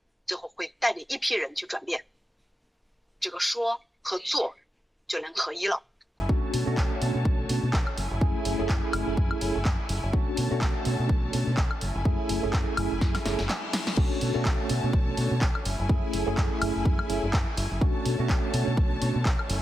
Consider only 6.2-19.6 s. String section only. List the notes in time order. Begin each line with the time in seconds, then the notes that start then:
6.30 D3 C#5 A5
7.98 A3 E4 G#5
10.14 D3 C#5 A5
11.82 A3 E4 G#5
13.97 D3 C#5 A5
15.65 A3 E4 G#5
17.81 D3 C#5 A5
19.50 A3 E4 G#5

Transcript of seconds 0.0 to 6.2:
最后会带领一批人去转变。这个说和做就能合一了。